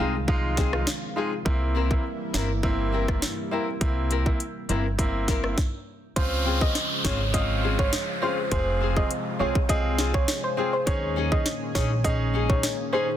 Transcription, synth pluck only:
6.16 6.34 C5 loud
6.62 6.70 D#5 medium
7.05 7.14 C#5 medium
7.34 7.44 D#5 medium
7.79 7.88 C#5 medium
8.23 8.32 C5 medium
8.52 8.70 C5 loud
8.97 9.05 D#5 medium
9.40 9.50 C#5 medium
9.70 9.79 D#5 medium
10.14 10.23 C#5 medium
10.44 10.52 C5 medium
10.73 10.82 C5 medium
10.87 11.05 C#5 loud
11.32 11.40 D#5 medium
11.75 11.85 C#5 medium
12.04 12.14 D#5 medium
12.49 12.58 C#5 medium
12.93 13.03 C5 medium

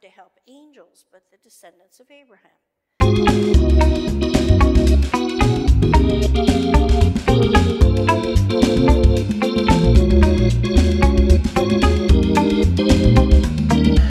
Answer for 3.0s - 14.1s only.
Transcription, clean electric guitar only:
3.01 3.24 C4 medium
3.27 3.50 G#4 medium
3.81 4.04 D#4 medium
4.61 4.84 C#4 medium
5.14 5.37 B3 medium
5.41 5.64 G#4 medium
5.94 6.17 D#4 medium
6.74 6.97 D4 medium
7.28 7.51 C4 medium
7.55 7.78 G#4 medium
8.09 8.31 E4 medium
8.88 9.11 D4 medium
9.42 9.65 C4 medium
9.68 9.92 A4 medium
10.23 10.46 D#4 medium
11.02 11.25 C#4 medium
11.56 11.79 C4 medium
11.83 12.06 G#4 medium
12.37 12.60 D4 medium
13.17 13.40 C4 medium
13.71 13.93 A#3 medium

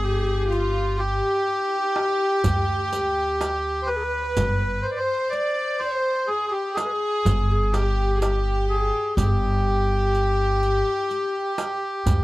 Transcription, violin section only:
0.00 0.47 G#4 medium
0.51 0.99 F4 medium
0.99 3.88 G4 medium
3.88 4.98 B4 medium
4.99 5.33 C5 medium
5.33 5.81 D5 medium
5.81 6.29 C5 medium
6.29 6.51 G#4 medium
6.52 6.77 G4 medium
6.76 7.73 G#4 medium
7.74 8.12 G4 medium
8.15 8.22 G#4 medium
8.22 9.17 G4 medium
9.18 12.23 G4 medium

